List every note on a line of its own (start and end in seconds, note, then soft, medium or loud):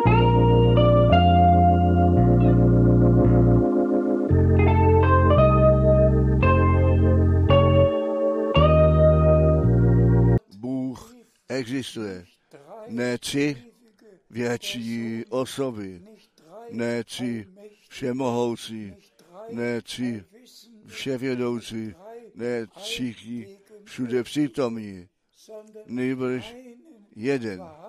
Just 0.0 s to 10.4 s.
0.05 1.07 A#1 medium
0.05 4.27 G#3 medium
0.05 4.27 C4 medium
0.05 4.27 D4 medium
0.05 4.27 F4 medium
0.05 0.77 A#4 medium
0.77 1.12 D5 medium
1.11 2.13 F2 medium
1.11 2.50 F5 medium
2.17 3.20 A#1 medium
3.24 3.57 A#1 medium
4.29 5.33 F1 medium
4.29 8.52 A3 medium
4.29 8.51 D#4 medium
4.29 8.52 G4 medium
4.29 8.51 A4 medium
4.59 4.66 G#4 soft
4.68 5.03 A4 medium
5.03 5.29 C5 medium
5.30 5.37 D5 medium
5.36 6.39 C2 medium
5.36 6.04 D#5 medium
6.42 7.45 F1 medium
6.42 7.10 C5 medium
7.49 7.82 F1 medium
7.49 8.55 C#5 medium
8.55 9.59 D#2 medium
8.55 10.38 C#4 medium
8.55 10.38 F4 medium
8.55 10.38 G4 medium
8.55 10.38 A#4 medium
8.55 9.58 D#5 medium
9.63 10.38 A#1 medium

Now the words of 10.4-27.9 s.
Bůh existuje. Ne tři větší osoby, ne tři všemohoucí, ne tři vševědoucí, ne všichni všude přítomní, nejbrž jeden